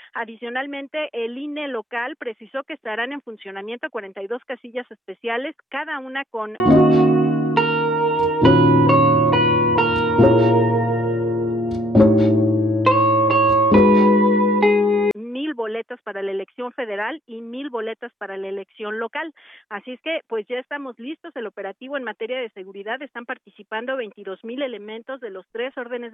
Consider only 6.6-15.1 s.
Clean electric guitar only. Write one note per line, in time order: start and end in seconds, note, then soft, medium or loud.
6.60 7.57 F#4 medium
7.57 8.40 A#4 medium
8.45 8.89 B4 medium
8.89 9.33 C#5 medium
9.33 9.78 B4 medium
9.78 11.49 A#4 medium
12.86 13.29 C#5 loud
13.31 13.74 C#5 medium
13.74 14.58 B4 loud
14.63 15.11 G#4 medium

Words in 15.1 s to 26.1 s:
mil boletas para la elección federal y mil boletas para la elección local. Así es que, pues ya estamos listos. El operativo en materia de seguridad están participando 22 mil elementos de los tres órdenes